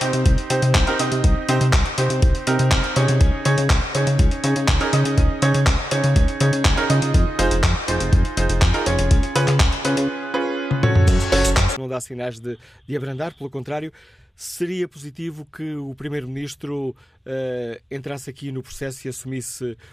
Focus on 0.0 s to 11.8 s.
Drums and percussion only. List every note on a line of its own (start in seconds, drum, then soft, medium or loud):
0.01 closed hi-hat medium
0.13 closed hi-hat medium
0.26 kick loud
0.26 closed hi-hat medium
0.38 closed hi-hat soft
0.50 closed hi-hat medium
0.62 closed hi-hat medium
0.75 kick loud
0.75 clap loud
0.75 closed hi-hat medium
0.87 closed hi-hat soft
0.99 closed hi-hat medium
1.12 closed hi-hat soft
1.24 kick loud
1.24 closed hi-hat medium
1.49 closed hi-hat medium
1.61 closed hi-hat soft
1.73 kick loud
1.73 clap loud
1.73 closed hi-hat medium
1.86 closed hi-hat soft
1.98 closed hi-hat medium
2.10 closed hi-hat soft
2.22 kick loud
2.22 closed hi-hat medium
2.35 closed hi-hat soft
2.47 closed hi-hat medium
2.59 closed hi-hat soft
2.72 kick loud
2.72 clap loud
2.72 closed hi-hat medium
2.84 closed hi-hat soft
2.96 closed hi-hat medium
3.08 closed hi-hat medium
3.21 kick loud
3.21 closed hi-hat medium
3.45 closed hi-hat medium
3.58 closed hi-hat soft
3.70 kick loud
3.70 clap loud
3.70 closed hi-hat medium
3.95 closed hi-hat medium
4.07 closed hi-hat soft
4.19 kick loud
4.19 closed hi-hat medium
4.31 closed hi-hat soft
4.44 closed hi-hat medium
4.56 closed hi-hat soft
4.68 kick loud
4.68 clap loud
4.68 closed hi-hat medium
4.81 closed hi-hat soft
4.93 closed hi-hat medium
5.05 closed hi-hat soft
5.18 kick loud
5.18 closed hi-hat medium
5.42 closed hi-hat medium
5.54 closed hi-hat soft
5.67 kick loud
5.67 clap loud
5.67 closed hi-hat medium
5.91 closed hi-hat medium
6.04 closed hi-hat soft
6.16 kick loud
6.16 closed hi-hat medium
6.28 closed hi-hat soft
6.40 closed hi-hat medium
6.53 closed hi-hat soft
6.65 kick loud
6.65 clap loud
6.65 closed hi-hat medium
6.77 closed hi-hat soft
6.90 closed hi-hat medium
7.02 closed hi-hat soft
7.14 kick loud
7.14 closed hi-hat medium
7.39 closed hi-hat medium
7.51 closed hi-hat medium
7.63 kick loud
7.63 clap loud
7.63 closed hi-hat medium
7.88 closed hi-hat medium
8.00 closed hi-hat soft
8.13 kick loud
8.13 closed hi-hat medium
8.25 closed hi-hat soft
8.37 closed hi-hat medium
8.49 closed hi-hat soft
8.62 kick loud
8.62 clap loud
8.62 closed hi-hat medium
8.74 closed hi-hat soft
8.86 closed hi-hat medium
8.99 closed hi-hat soft
9.11 kick loud
9.11 closed hi-hat medium
9.23 closed hi-hat soft
9.36 closed hi-hat medium
9.48 clap soft
9.48 closed hi-hat medium
9.60 kick loud
9.60 clap loud
9.60 closed hi-hat medium
9.72 closed hi-hat soft
9.85 closed hi-hat medium
9.97 closed hi-hat soft
10.71 high tom medium
10.83 mid tom medium
10.95 mid tom medium
11.08 kick loud
11.08 closed hi-hat medium
11.08 crash loud
11.08 cabasa soft
11.20 cabasa soft
11.32 open hi-hat loud
11.45 closed hi-hat medium
11.45 cabasa medium
11.57 kick loud
11.57 clap loud
11.57 closed hi-hat medium
11.57 cabasa soft
11.69 cabasa soft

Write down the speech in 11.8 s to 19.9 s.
não dá sinais de, de abrandar, pelo contrário, seria positivo que o Primeiro-Ministro uh, entrasse aqui no processo e assumisse